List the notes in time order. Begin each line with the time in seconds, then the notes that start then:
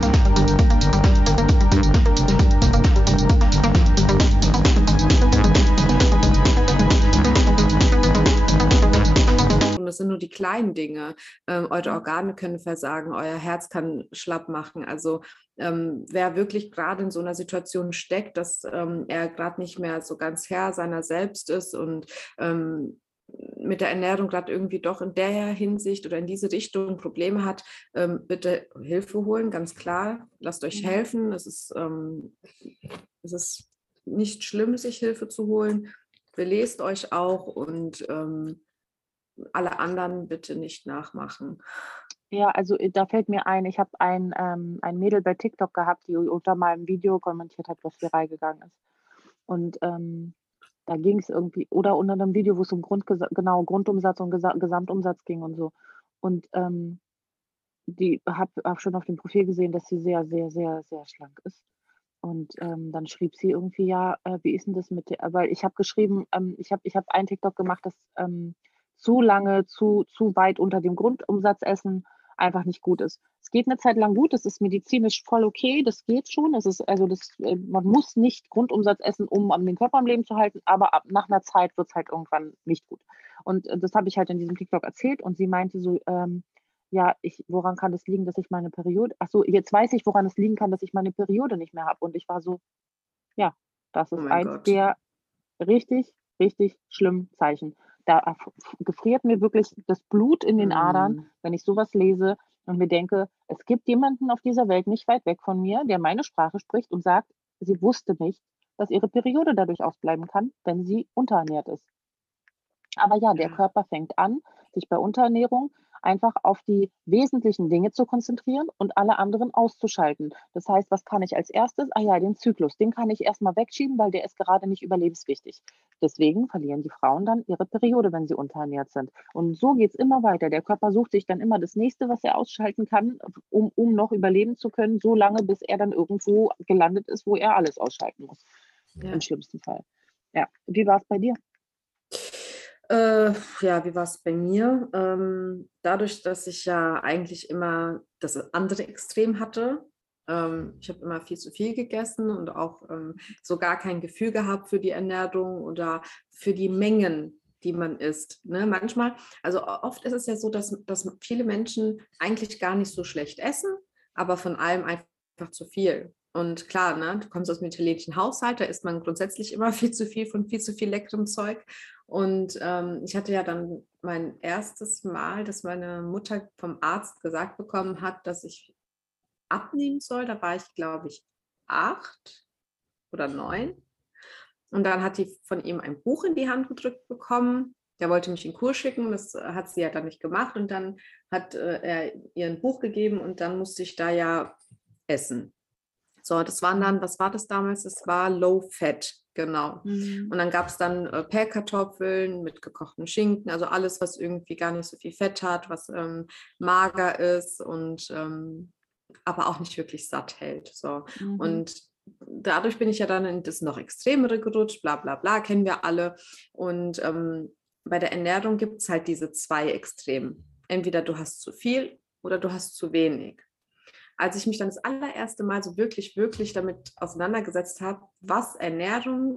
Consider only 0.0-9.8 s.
Already playing: G2 D4 A#4 G5 A#5
0.03 C2 A#3, snare, closed hi-hat, tambourine
0.13 kick, snare, closed hi-hat, tambourine
0.25 G3, closed hi-hat
0.36 G1 G3, closed hi-hat, open hi-hat, tambourine
0.48 G1, closed hi-hat, tambourine
0.59 A#3, kick, closed hi-hat, tambourine
0.70 A#3, open hi-hat
0.81 G1, closed hi-hat, open hi-hat, tambourine
0.93 G1 G3, closed hi-hat, tambourine
1.04 G3, kick, snare, closed hi-hat, tambourine
1.15 closed hi-hat
1.26 G1 A#3, closed hi-hat, open hi-hat, tambourine
1.38 G1 A#3, closed hi-hat, tambourine
1.48 kick, closed hi-hat, tambourine
1.61 G3, closed hi-hat
1.72 G2 G3, kick, closed hi-hat, open hi-hat, tambourine
1.83 G1, closed hi-hat, tambourine
1.94 A#3, kick, snare, closed hi-hat, tambourine
2.06 A#3, closed hi-hat
2.16 F1, closed hi-hat, open hi-hat, tambourine
2.28 F1 G3, snare, closed hi-hat, tambourine
2.39 G3, kick, closed hi-hat, tambourine
2.51 closed hi-hat
2.62 F1 A#3, kick, closed hi-hat, open hi-hat, tambourine
2.73 F1 A#3, closed hi-hat, tambourine
2.84 kick, snare, closed hi-hat, tambourine
2.96 G3, closed hi-hat
3.07 F1 G3, closed hi-hat, open hi-hat, tambourine
3.18 F1, closed hi-hat, tambourine
3.29 A#3, kick, closed hi-hat, tambourine
3.41 A#3, snare, closed hi-hat
3.52 G1, closed hi-hat, open hi-hat, tambourine
3.64 G1 A#3, snare, closed hi-hat, tambourine
3.75 F3, kick, snare, closed hi-hat, tambourine
3.86 closed hi-hat
3.97 G1 G3, closed hi-hat, open hi-hat, tambourine
4.08 G1 G3, closed hi-hat, tambourine
4.20 G#3 D#4, kick, snare, closed hi-hat, tambourine
4.26 G#5
4.31 open hi-hat
4.42 G#1 B4, closed hi-hat, open hi-hat, mid tom, tambourine
4.54 G#1 B3, closed hi-hat, tambourine
4.63 B3 B5, kick, snare, closed hi-hat, tambourine
4.76 G#3, closed hi-hat, mid tom
4.87 G#1 G#3, closed hi-hat, open hi-hat, tambourine
4.99 G#1, closed hi-hat, tambourine
5.10 kick, snare, closed hi-hat, mid tom, tambourine
5.21 B3, closed hi-hat
5.32 G#2 B3, kick, closed hi-hat, open hi-hat, tambourine
5.44 G#1 G#3, closed hi-hat, mid tom, tambourine
5.54 G#3, kick, snare, closed hi-hat, tambourine
5.67 closed hi-hat
5.78 F#1, closed hi-hat, open hi-hat, mid tom, tambourine
5.89 F#1 B3, snare, closed hi-hat, tambourine
6.00 B3, kick, snare, closed hi-hat, tambourine
6.12 G#3, closed hi-hat, mid tom
6.23 F#1 G#3, kick, closed hi-hat, open hi-hat, tambourine
6.34 F#1, closed hi-hat, tambourine
6.45 kick, snare, closed hi-hat, mid tom, tambourine
6.57 B3, closed hi-hat
6.68 F#1 B3, closed hi-hat, open hi-hat, tambourine
6.79 F#1 G#3, closed hi-hat, mid tom, tambourine
6.90 G#3, kick, snare, closed hi-hat, tambourine
7.02 snare, closed hi-hat
7.13 C#2, closed hi-hat, open hi-hat, mid tom, tambourine
7.24 C#2 B3, snare, closed hi-hat, tambourine
7.35 B3, kick, snare, closed hi-hat, tambourine
7.47 G#3, closed hi-hat, mid tom
7.58 G#1 G#3, closed hi-hat, open hi-hat, tambourine
7.70 G#1, closed hi-hat, tambourine
7.80 kick, snare, closed hi-hat, mid tom, tambourine
7.92 B3, open hi-hat
8.03 G#1 B3, closed hi-hat, open hi-hat, tambourine
8.15 G#1 G#3, closed hi-hat, mid tom, tambourine
8.26 G#3, kick, snare, closed hi-hat, tambourine
8.37 closed hi-hat
8.48 G#1, closed hi-hat, open hi-hat, mid tom, tambourine
8.60 G#1 B3, closed hi-hat, tambourine
8.71 B3, kick, snare, closed hi-hat, tambourine
8.82 G#3, closed hi-hat, mid tom
8.93 G#2 G#3, kick, snare, closed hi-hat, open hi-hat, tambourine
9.05 G#1, closed hi-hat, tambourine
9.16 kick, snare, closed hi-hat, mid tom, tambourine
9.27 B3, snare, closed hi-hat
9.38 F#1 B3, open hi-hat, tambourine
9.50 F#1 G#3, closed hi-hat, mid tom, tambourine
9.61 G#3, snare, closed hi-hat, tambourine
9.73 open hi-hat